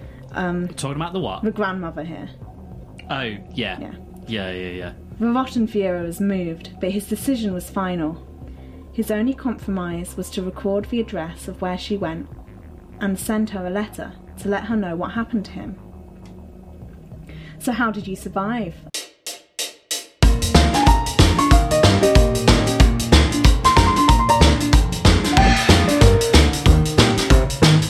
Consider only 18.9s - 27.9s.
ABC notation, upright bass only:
X:1
M:4/4
L:1/8
Q:"Swing" 1/4=186
K:Bbmix
V:1 name="Upright bass" clef=bass
z8 | B,,, F,, D,, z F,, E,, F,, z | E,, B,, G,, z B,, A,, B,, z | B,,, F,, D,, z F,, E,, F,, z |
B,,, F,, D,, z F,, E,, F,, z | B,,, z F,, z G,, z D,, z | E,, z B,, z C, z E, z |]